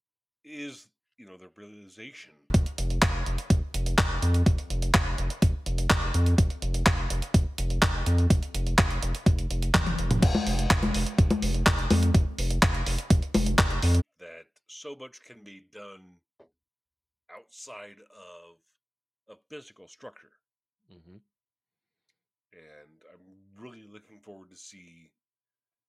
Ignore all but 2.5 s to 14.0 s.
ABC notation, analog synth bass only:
X:1
M:4/4
L:1/8
Q:1/4=125
K:Cphr
V:1 name="Analog synth bass" clef=bass
F,,, F,,, F,,, F,,, F,,, F,,, F,,, F,, | F,,, F,,, F,,, F,,, F,,, F,,, F,,, F,, | F,,, F,,, F,,, F,,, F,,, F,,, F,,, F,, | F,,, F,,, F,,, F,,, F,,, F,,, F,,, F,,, |
F,,, F,,, F,,, F,,, F,,, F,,, F,,, F,, | F,,, F,,, F,,, F,,, F,,, F,,, F,,, F,, |]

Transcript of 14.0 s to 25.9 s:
that so much can be done outside of a physical structure. hmm And I'm really looking forward to see